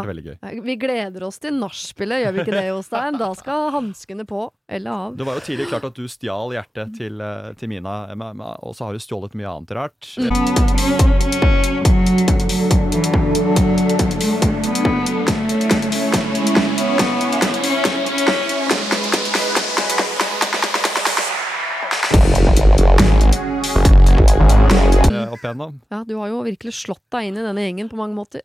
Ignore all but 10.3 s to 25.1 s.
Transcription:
Already playing: analog synth pad F#3 C#4 A5, cello B3, riser
10.35 closed hi-hat
10.47 closed hi-hat
10.56 kick, closed hi-hat
10.68 closed hi-hat
10.78 cello C#4, open hi-hat
10.99 kick, closed hi-hat
11.21 cello C#4, closed hi-hat
11.32 closed hi-hat
11.42 kick
11.64 closed hi-hat
11.85 cello F#3, analog synth pad D4 A4, kick, closed hi-hat
12.06 closed hi-hat
12.18 closed hi-hat
12.28 kick, closed hi-hat
12.40 closed hi-hat
12.49 cello F#3, open hi-hat
12.71 kick, closed hi-hat
12.92 cello E3, closed hi-hat
13.04 closed hi-hat
13.14 kick
13.35 cello F#3, closed hi-hat
13.56 kick, closed hi-hat
13.78 closed hi-hat
13.89 closed hi-hat
13.99 kick, closed hi-hat
14.11 closed hi-hat
14.21 cello A3, open hi-hat
14.42 kick, closed hi-hat
14.64 cello B3, closed hi-hat
14.75 closed hi-hat
14.85 kick
15.06 closed hi-hat
15.28 cello A3, analog synth pad C#4 E4 C#5, kick, snare, closed hi-hat
15.49 closed hi-hat
15.61 closed hi-hat
15.71 kick, snare, closed hi-hat
15.82 closed hi-hat
15.92 cello A3, open hi-hat
16.14 kick, snare, closed hi-hat
16.35 cello G#3, closed hi-hat
16.47 closed hi-hat
16.56 kick, snare
16.78 cello B3, closed hi-hat
16.99 kick, snare, closed hi-hat
17.21 closed hi-hat
17.33 closed hi-hat
17.42 kick, snare, closed hi-hat
17.54 closed hi-hat
17.64 cello C#4, open hi-hat
17.85 kick, snare, closed hi-hat
18.06 cello C#4, closed hi-hat
18.18 closed hi-hat
18.28 kick, snare
18.49 closed hi-hat
18.71 cello G#3, analog synth pad G#3 B4, kick, snare, closed hi-hat
18.92 snare, closed hi-hat
19.04 closed hi-hat
19.14 kick, snare, closed hi-hat
19.25 closed hi-hat
19.35 cello G#3, snare, open hi-hat
19.56 kick, snare, closed hi-hat
19.78 cello F#3, snare, closed hi-hat
19.90 closed hi-hat
19.99 kick, snare
20.21 cello G#3, snare, closed hi-hat
20.42 kick, snare, closed hi-hat, noise sweep
20.54 snare
20.64 snare, closed hi-hat
20.75 snare, closed hi-hat
20.85 kick, snare, closed hi-hat
20.97 snare, closed hi-hat
21.06 cello F#3, snare, open hi-hat
21.18 snare
21.49 cello E3
21.83 high tom
21.92 snare
22.04 snare
22.14 wobble bass F#1, analog synth pad C#4 F#4 G#4, kick, closed hi-hat, crash, impact
22.35 closed hi-hat
22.47 kick
22.56 wobble bass G#1, closed hi-hat
22.78 wobble bass F#1, closed hi-hat
22.99 detuned saw bass G#1, snare, closed hi-hat
23.21 closed hi-hat
23.33 closed hi-hat
23.64 open hi-hat
23.75 detuned saw bass F#1
23.85 kick, closed hi-hat
24.07 closed hi-hat
24.18 wobble bass G#1, kick
24.28 closed hi-hat
24.40 detuned saw bass G#1
24.49 closed hi-hat
24.71 wobble bass F#1, snare, closed hi-hat
24.92 closed hi-hat
25.04 wobble bass F#1, kick, closed hi-hat

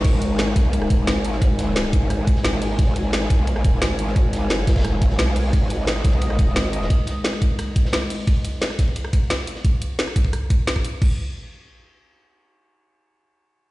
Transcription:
Already playing: analog synth pad G#3 D#4 A#4
0.05 wobble bass G#1, analog synth pad G#5, kick, closed hi-hat, crash, ride
0.22 closed hi-hat, ride
0.38 snare, closed hi-hat, ride
0.47 cross-stick
0.56 wobble bass B1, kick, snare, closed hi-hat, ride
0.65 ride
0.73 closed hi-hat, ride
0.81 cross-stick, ride
0.90 wobble bass D#1, kick, closed hi-hat, ride
1.07 wobble bass G#1, snare, closed hi-hat, ride
1.25 closed hi-hat, ride
1.32 snare
1.42 kick, closed hi-hat, ride
1.59 snare, closed hi-hat, ride
1.76 snare, closed hi-hat, ride
1.85 cross-stick
1.93 wobble bass F#1, kick, closed hi-hat, ride
2.10 wobble bass G#1, cross-stick, closed hi-hat, ride
2.27 kick, closed hi-hat, ride
2.36 snare
2.44 wobble bass G#1, snare, closed hi-hat, ride
2.53 cross-stick, ride
2.62 closed hi-hat, open hi-hat
2.79 wobble bass G#1, kick, closed hi-hat, ride
2.96 closed hi-hat, ride
3.13 snare, closed hi-hat, ride
3.22 cross-stick
3.30 wobble bass B1, kick, closed hi-hat, ride
3.39 ride
3.47 closed hi-hat, ride
3.56 cross-stick, ride
3.64 wobble bass D#1, kick, closed hi-hat, ride
3.82 wobble bass G#1, snare, closed hi-hat, ride
3.99 closed hi-hat, ride
4.07 snare
4.16 kick, closed hi-hat, ride
4.33 snare, closed hi-hat, ride
4.42 wobble bass G1
4.50 snare, closed hi-hat, ride
4.59 cross-stick
4.67 wobble bass F#1, kick, snare, closed hi-hat, ride
4.76 kick, snare, ride
4.80 snare, ride
4.84 wobble bass F#1, cross-stick, closed hi-hat, ride
5.02 kick, closed hi-hat, ride
5.10 snare
5.18 wobble bass B1, snare, closed hi-hat, ride
5.27 cross-stick, ride
5.36 closed hi-hat, open hi-hat
5.53 wobble bass G#1, analog synth pad D#5, kick, closed hi-hat, ride
5.70 closed hi-hat, ride
5.87 snare, closed hi-hat, ride
5.96 cross-stick
6.04 wobble bass B1, kick, snare, closed hi-hat, ride
6.13 ride
6.21 closed hi-hat, ride
6.30 cross-stick, ride
6.39 wobble bass D#1, kick, closed hi-hat, ride
6.56 wobble bass G#1, snare, closed hi-hat, ride
6.73 closed hi-hat, ride
6.82 snare
6.90 kick, closed hi-hat, ride
7.07 snare, closed hi-hat, ride
7.24 snare, closed hi-hat, ride
7.33 cross-stick
7.42 kick, closed hi-hat, ride
7.59 cross-stick, closed hi-hat, ride
7.76 kick, closed hi-hat, ride
7.85 snare
7.93 snare, closed hi-hat, ride
8.01 cross-stick, ride
8.10 closed hi-hat, open hi-hat
8.27 kick, closed hi-hat, ride
8.45 closed hi-hat, ride
8.61 snare, closed hi-hat, ride
8.70 cross-stick
8.79 kick, snare, closed hi-hat, ride
8.88 ride
8.96 closed hi-hat, ride
9.04 cross-stick, ride
9.13 kick, closed hi-hat, ride
9.30 snare, closed hi-hat, ride
9.47 closed hi-hat, ride
9.56 snare
9.65 kick, closed hi-hat
9.82 closed hi-hat
9.99 snare, closed hi-hat
10.07 cross-stick
10.16 kick, closed hi-hat
10.25 kick
10.33 cross-stick, closed hi-hat
10.50 kick, closed hi-hat
10.67 snare, closed hi-hat
10.76 kick, cross-stick
10.85 closed hi-hat
11.02 kick, crash

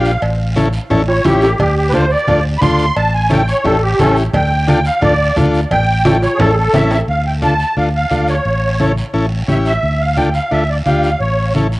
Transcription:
Already playing: fingered electric bass A#1, transistor combo organ D4 F4 G4, accordion F5
0.05 short guiro
0.22 fingered electric bass A1, cowbell, high conga, long guiro
0.56 transistor combo organ C#4 E4 A4, cowbell, high conga, short guiro
0.73 short guiro
0.90 fingered electric bass A1, transistor combo organ C#4 E4 A4, cowbell, high conga, low conga, long guiro
1.08 accordion C#5, high timbale
1.24 fingered electric bass A1, transistor combo organ C#4 E4 G4, accordion G4, cowbell, high conga, low conga, high timbale, short guiro
1.41 accordion G4, low timbale, short guiro
1.58 fingered electric bass D2, accordion G4, cowbell, high conga, low conga, long guiro
1.77 accordion G4
1.90 accordion B4, cowbell, high conga, short guiro
1.94 transistor combo organ D4 F4 A4, accordion C5
2.11 accordion D5, short guiro
2.28 fingered electric bass D2, transistor combo organ D4 F4 A4, cowbell, high conga, low conga, long guiro
2.58 transistor combo organ D4 F4, accordion B5, short guiro
2.62 fingered electric bass D2, transistor combo organ A4, accordion C6, cowbell, high conga, low conga
2.78 short guiro
2.96 fingered electric bass A1, accordion A5, cowbell, high conga, long guiro
3.14 accordion G#5
3.30 transistor combo organ C#4 E4 A4, accordion G5, cowbell, high conga, short guiro
3.48 accordion C#5, short guiro
3.64 fingered electric bass A1, transistor combo organ C#4 E4 G4, accordion A4, cowbell, high conga, low conga, long guiro
3.82 accordion G4
3.99 fingered electric bass A1, transistor combo organ C#4 E4 G4, accordion C#4 A4, cowbell, high conga, low conga, low timbale, short guiro
4.16 short guiro
4.33 fingered electric bass D2, accordion G5, cowbell, high conga, low conga, long guiro
4.67 transistor combo organ D4 F4 A4, accordion G5, cowbell, high conga, short guiro
4.85 accordion F5, short guiro
5.01 fingered electric bass D2, transistor combo organ D4 F4 A4, accordion D5, cowbell, high conga, low conga, long guiro
5.36 fingered electric bass D2, transistor combo organ D4 F4 A4, cowbell, high conga, low conga, short guiro
5.54 short guiro
5.71 fingered electric bass A1, accordion G5, cowbell, high conga, low conga, long guiro
6.05 transistor combo organ C#4 E4 A4, cowbell, high conga, high timbale, short guiro
6.22 accordion C#5, high timbale, short guiro
6.35 accordion G#4
6.39 fingered electric bass A1, transistor combo organ C#4 E4 A4, accordion A4, cowbell, high conga, low conga, low timbale, long guiro
6.53 accordion G#4
6.58 accordion A4
6.73 fingered electric bass A1, transistor combo organ C#4 E4 A4, accordion E5, cowbell, high conga, low timbale, short guiro
6.91 accordion E5, low timbale, short guiro
7.08 fingered electric bass D2, accordion F5, high conga, long guiro
7.27 accordion G5
7.42 transistor combo organ D4 F4 A4, accordion A5, high conga, short guiro
7.59 short guiro
7.77 fingered electric bass D2, transistor combo organ D4 F4 A4, accordion F5, high conga, long guiro
7.96 accordion F5
8.11 fingered electric bass D2, transistor combo organ D4 F4 A4, high conga, short guiro
8.28 accordion C#5, short guiro
8.45 fingered electric bass A1, high conga, long guiro
8.80 transistor combo organ C#4 E4 A4, high conga, short guiro
8.97 short guiro
9.13 fingered electric bass A1, transistor combo organ C#4 E4 A4, high conga, long guiro
9.48 fingered electric bass A1, transistor combo organ C#4 E4 G4, accordion E5, high conga, short guiro
9.65 accordion E5, short guiro
9.83 fingered electric bass D2, high conga, long guiro
10.01 accordion F5
10.17 transistor combo organ D4 F4 A4, accordion G5, high conga, short guiro
10.34 accordion F5, short guiro
10.51 fingered electric bass D2, transistor combo organ D4 F4 A4, accordion E5, high conga, long guiro
10.70 accordion D5
10.86 fingered electric bass D2, transistor combo organ D4 F4 G4, accordion F5, high conga, short guiro
11.03 accordion F5, short guiro
11.20 fingered electric bass A1, accordion C#5, high conga, long guiro
11.55 transistor combo organ C#4 E4 A4, high conga, short guiro
11.72 short guiro

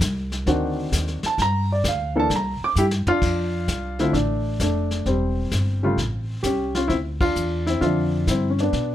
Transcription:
0.01 upright bass C2, kick, snare, hi-hat pedal
0.32 snare
0.46 upright bass D2, grand piano D#3 C4 D4 F#4, brush sweep, kick, snare
0.92 upright bass D#2, kick, snare, hi-hat pedal
1.08 snare
1.23 grand piano A5, muted upright bass stroke, snare
1.38 upright bass G2, grand piano A#5, brush sweep, kick, snare
1.72 grand piano D5
1.84 upright bass D2, kick, snare, hi-hat pedal
1.88 grand piano F5
2.16 grand piano E3 A#3 D4 A4
2.20 grand piano A5
2.30 upright bass C2, brush sweep, kick, snare
2.36 grand piano A#5
2.61 grand piano D6, muted upright bass stroke
2.76 upright bass G2, grand piano E4 G4, hi-hat pedal
2.91 snare
3.06 grand piano D4 F4, muted upright bass stroke, floor tom
3.22 upright bass F2, brush sweep, kick, snare, crash
3.68 upright bass C2, kick, snare, hi-hat pedal
3.99 grand piano D3 A3 C4 E4 F4, snare
4.13 upright bass A1, grand piano A3 D4, brush sweep, kick, snare
4.60 upright bass F1, grand piano A3 D4, kick, snare, hi-hat pedal
4.91 snare
5.06 upright bass E1, grand piano G3 C4, brush sweep, kick, snare
5.51 upright bass G1, kick, snare, hi-hat pedal
5.83 grand piano C#3 G3 A3 F4
5.97 upright bass A1, brush sweep, kick, snare
6.43 upright bass C2, grand piano C#4 G4, kick, snare, hi-hat pedal
6.75 grand piano C#4 F4, snare
6.88 upright bass D2, grand piano C4 E4, brush sweep, kick, snare
7.21 grand piano D4 F4, kick, ride
7.36 upright bass E2, hi-hat pedal
7.67 grand piano C4 E4, snare
7.81 upright bass F2, grand piano D3 F3 C4 D4 F4 E5, brush sweep, kick, snare
8.27 upright bass G2, grand piano C4 E4, kick, snare, hi-hat pedal
8.50 grand piano C#4
8.58 grand piano B3 D4, snare
8.73 upright bass B2, brush sweep, kick, snare

